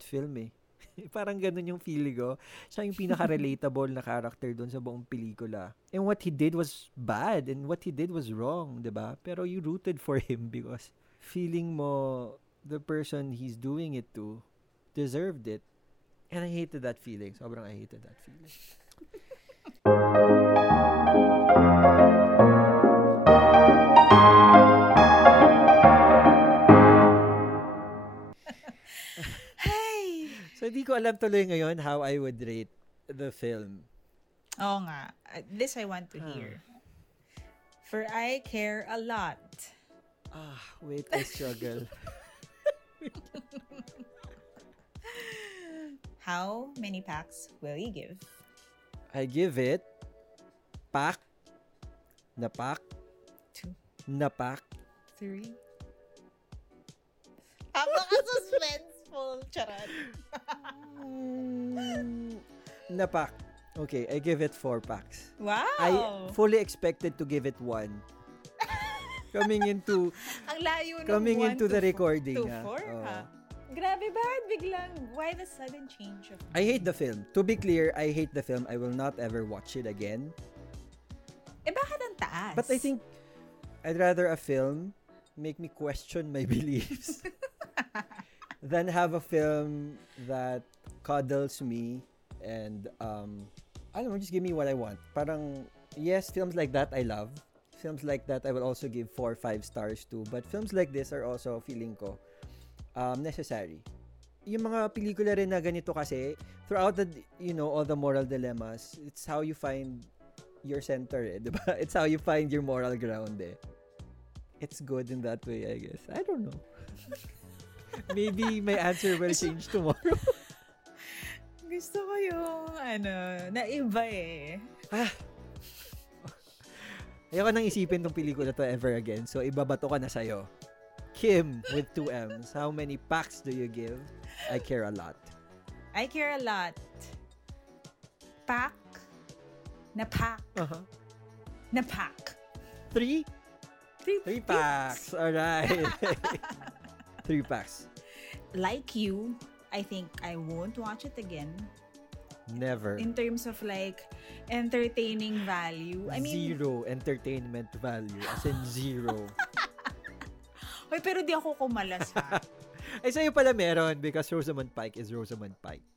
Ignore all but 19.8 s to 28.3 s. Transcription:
19.85 G#2 G#4 C5
20.14 C5 D#5
20.28 G#3 C4 D#4
20.56 D#5 G#5
20.70 D#2
21.07 D#5 G5
21.14 G#3 C4 D#4
21.49 C5 F5
21.56 F2
21.83 C#5 F5
21.98 A3 C4 F4 C5 D#5
22.35 A#2 C#5 D#5
22.40 A#4
22.83 A#3 C#4 F4
23.26 D#2 A#4 D#5
23.54 D#5 G5
23.68 A#3 C#4 D#4
23.96 G5 A#5
24.11 G#2 G#5 C6
24.49 G#5
24.53 G#3 C4 D#4 C5 F5
24.90 G5
24.95 D#2 D#5 G#5
25.25 C#5 F5
25.41 A#3 C#4 D#4 D#5 G5
25.68 D#5 G5
25.83 D#2 C#5 F5
26.10 C5 D#5
26.25 A#3 C#4 D#4 D#5 G5
26.69 G#2 D#3 C4 D#4 G#4 C5 G#5

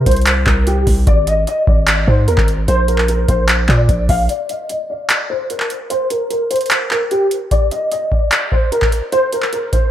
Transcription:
0.06 C2 C5, kick, closed hi-hat
0.11 closed hi-hat
0.16 closed hi-hat
0.21 closed hi-hat
0.26 clap, closed hi-hat
0.47 C2 A#4, kick, clap
0.67 G4, closed hi-hat
0.87 C2, kick, open hi-hat
1.07 G#1 D5, kick, closed hi-hat
1.27 D#5, closed hi-hat
1.47 D#5, closed hi-hat
1.67 G#1 D5, kick
1.88 clap, closed hi-hat
2.08 G#2 C5, kick
2.28 D#2 A#4, closed hi-hat
2.38 G#1, kick, clap
2.48 closed hi-hat
2.68 A#1 C5, closed hi-hat
2.88 A#4, closed hi-hat
2.98 clap
3.08 A#4, closed hi-hat
3.28 A#1 C5, kick, closed hi-hat
3.49 clap, closed hi-hat
3.69 A#2 D5, kick, clap
3.89 A#1, kick, closed hi-hat
4.09 A#1 F5, kick, open hi-hat
4.29 D5, closed hi-hat
4.49 D#5, closed hi-hat
4.69 D#5, closed hi-hat
4.90 D5
5.10 clap, closed hi-hat
5.30 C5
5.50 A#4, closed hi-hat
5.60 clap
5.70 closed hi-hat
5.90 C5, closed hi-hat
6.10 A#4, closed hi-hat
6.30 A#4, closed hi-hat
6.51 C5, closed hi-hat
6.56 closed hi-hat
6.61 closed hi-hat
6.66 closed hi-hat
6.71 clap, closed hi-hat
6.91 A#4, clap
7.11 G4, closed hi-hat
7.31 closed hi-hat
7.51 D5, kick, closed hi-hat
7.71 D#5, closed hi-hat
7.92 D#5, closed hi-hat
8.12 D5, kick
8.32 clap, closed hi-hat
8.52 C5, kick
8.72 A#4, closed hi-hat
8.82 kick, clap
8.92 closed hi-hat
9.12 C5, closed hi-hat
9.32 A#4, closed hi-hat
9.42 clap
9.53 A#4, closed hi-hat
9.73 C5, kick, closed hi-hat

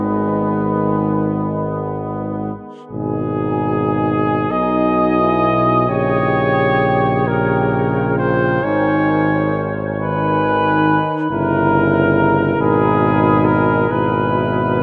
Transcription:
Already playing: G#1 D#3 G#3 B3 B4
2.89 G#1 B2 D#4 G#4 G#5
4.50 B1 B2 D#4 D#5 G#5
5.19 E4
5.88 A#1 C#3 G4 C#5 G5
7.27 C#3 G4 A#4 G5
7.95 F4
8.18 C5
8.62 G#1 D#3 D#4 C#5 G#5
9.98 D#3 D#4 B4 G#5
11.30 G1 C#3 E4 A#4 A#5
12.58 G#1 B2 D#4 G#4 B5
13.45 A#4
13.89 G#1 B2 E4 B4 B5

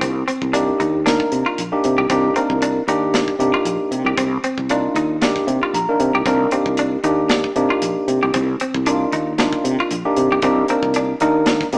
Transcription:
Already playing: A#3 D4 D#4 F4
0.01 C2 C4, kick, closed hi-hat
0.28 C4, muted fretless electric bass stroke, closed hi-hat
0.42 C2, kick
0.53 A#3 D4 D#4 G4, closed hi-hat
0.80 D#2 D#4, closed hi-hat
1.06 A#3 D4 D#4 A#4, snare, closed hi-hat
1.20 kick
1.32 C3, closed hi-hat
1.46 F4, muted fretless electric bass stroke
1.58 A#1, closed hi-hat
1.72 A#3 D4 D#4 G4, muted fretless electric bass stroke
1.84 C3, closed hi-hat
1.98 C2 G4
2.10 C2 A#3 C4 D4 D#4 G4, kick, closed hi-hat
2.36 A#3 C4 D4 D#4 A#4, muted fretless electric bass stroke, closed hi-hat
2.50 C2, kick
2.62 D4, closed hi-hat
2.88 D#2 A#3 D4 D#4 G4, closed hi-hat
3.14 D4, snare, closed hi-hat
3.28 kick
3.39 C3 A#3 D4 D#4 G4, closed hi-hat
3.53 F4, muted fretless electric bass stroke
3.65 A#1, closed hi-hat
3.91 C3, closed hi-hat
4.05 C2 G4
4.18 C2 C4, kick, closed hi-hat
4.43 C4, muted fretless electric bass stroke, closed hi-hat
4.58 C2, kick
4.69 A#3 D4 D#4 F4, closed hi-hat
4.95 D#2 D#4, closed hi-hat
5.21 A#3 D4 D#4 G4, snare, closed hi-hat
5.36 kick, snare
5.47 C3, closed hi-hat
5.62 F4, muted fretless electric bass stroke
5.74 A#1 A#5, closed hi-hat
5.88 A#3 D4 D#4 A#4, muted fretless electric bass stroke
6.00 C3, closed hi-hat
6.14 C2 G4
6.25 C2 A#3 C4 D4 D#4 A#4, kick, closed hi-hat
6.51 A#3 C4 D4 D#4 G4, muted fretless electric bass stroke, closed hi-hat
6.66 C2, kick
6.77 D4, closed hi-hat
7.04 D#2 A#3 D4 D#4 G4, closed hi-hat
7.29 D4, snare, closed hi-hat
7.44 kick
7.56 C3 A#3 D4 D#4 G4, closed hi-hat
7.70 F4, muted fretless electric bass stroke
7.82 A#1, closed hi-hat
7.96 muted fretless electric bass stroke
8.08 C3, closed hi-hat
8.23 C2 G4
8.34 C2 C4, kick, closed hi-hat
8.60 C4, muted fretless electric bass stroke, closed hi-hat
8.74 C2, kick
8.86 A#3 D4 D#4 F4, closed hi-hat
9.12 D#2 D#4, closed hi-hat
9.38 A#3 D4 D#4 F4, snare, closed hi-hat
9.53 kick
9.64 C3, closed hi-hat
9.79 F4, muted fretless electric bass stroke
9.91 A#1, closed hi-hat
10.05 A#3 D4 D#4 G4, muted fretless electric bass stroke
10.16 C3, closed hi-hat
10.31 C2 G4
10.42 C2 A#3 C4 D4 D#4 G4, kick, closed hi-hat
10.68 A#3 C4 D4 D#4 A#4, muted fretless electric bass stroke, closed hi-hat
10.83 C2, kick
10.94 D4, closed hi-hat
11.20 D#2 A#3 D4 D#4 A#4, closed hi-hat
11.46 D4, snare, closed hi-hat
11.60 kick, snare
11.73 C3 A#3 D4 D#4 G4, closed hi-hat

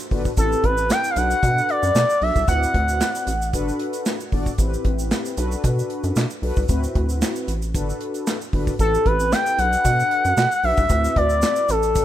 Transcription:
0.11 G1 D4 F#4 A4 B4, kick, open hi-hat
0.25 kick, shaker
0.37 A1 C4 E4 G4 A4 B4, kick, closed hi-hat, shaker
0.52 shaker
0.64 A1 B4, kick, closed hi-hat
0.78 shaker
0.90 G5, snare, clap, closed hi-hat, shaker
1.04 shaker
1.10 F5
1.16 B1 D4 F#4 A4 B4 F#5, closed hi-hat, shaker
1.31 shaker
1.43 B2, kick, closed hi-hat, shaker
1.58 shaker
1.69 D5, closed hi-hat
1.83 F#2, shaker
1.95 B2, snare, clap, closed hi-hat, shaker
2.10 shaker
2.21 B1 D4 F#4 A4 D5 E5, open hi-hat
2.36 C2, kick, shaker
2.48 D2 C4 E4 F#4 B4 F#5, kick, closed hi-hat, shaker
2.63 shaker
2.74 D2, kick, closed hi-hat
2.89 shaker
3.00 snare, clap, closed hi-hat, shaker
3.15 shaker
3.27 A1, closed hi-hat, shaker
3.42 shaker
3.53 G1 D4 F#4 A4 B4, kick, closed hi-hat, shaker
3.68 shaker
3.79 closed hi-hat
3.93 closed hi-hat, shaker
4.06 snare, clap, closed hi-hat, shaker
4.20 shaker
4.32 G1 D4 F#4 A4 D5, kick, open hi-hat
4.46 kick, shaker
4.58 A1 C4 E4 G4 B4, kick, closed hi-hat, shaker
4.74 shaker
4.85 A1, kick, closed hi-hat
4.99 shaker
5.11 snare, clap, closed hi-hat, shaker
5.25 shaker
5.37 B1 D4 F#4 A4 B4, closed hi-hat, shaker
5.52 shaker
5.64 B2, kick, closed hi-hat, shaker
5.79 shaker
5.90 closed hi-hat
6.04 F#2, closed hi-hat, shaker
6.16 B2, snare, clap, closed hi-hat, shaker
6.30 shaker
6.42 B1 D4 F#4 A4 B4, open hi-hat
6.56 C2, kick, shaker
6.69 D2 C4 E4 F#4 B4, kick, closed hi-hat, shaker
6.84 shaker
6.95 D2, kick, closed hi-hat
7.09 shaker
7.22 snare, clap, closed hi-hat, shaker
7.36 shaker
7.48 A1, closed hi-hat, shaker
7.62 closed hi-hat, shaker
7.74 G1 D4 F#4 A4 B4, kick, closed hi-hat, shaker
7.90 shaker
8.01 closed hi-hat
8.14 closed hi-hat, shaker
8.27 snare, clap, closed hi-hat, shaker
8.41 shaker
8.53 G1 D4 F#4 A4 B4, kick, open hi-hat
8.67 kick, shaker
8.79 A1 C4 E4 G4 A4 B4, kick, closed hi-hat, shaker
8.95 shaker
9.06 A1 B4, kick, closed hi-hat
9.20 shaker
9.32 G5, snare, clap, closed hi-hat, shaker
9.46 shaker
9.59 B1 D4 F#4 A4 B4 F#5, closed hi-hat, shaker
9.73 closed hi-hat, shaker
9.85 B2, kick, closed hi-hat, shaker
10.00 shaker
10.11 closed hi-hat
10.25 F#2, closed hi-hat, shaker
10.37 B2, snare, clap, closed hi-hat, shaker
10.51 shaker
10.63 B1 D4 F#4 A4 B4 E5, open hi-hat
10.77 C2, kick, shaker
10.89 D2 C4 E4 F#4 A4, kick, closed hi-hat, shaker
10.97 B4
11.04 shaker
11.16 D2 D5, kick, closed hi-hat
11.29 shaker
11.42 snare, clap, closed hi-hat, shaker
11.56 shaker
11.69 A1 A4, closed hi-hat, shaker
11.83 closed hi-hat, shaker
11.95 G1 B3 D4 F#4 A4, kick, closed hi-hat, shaker

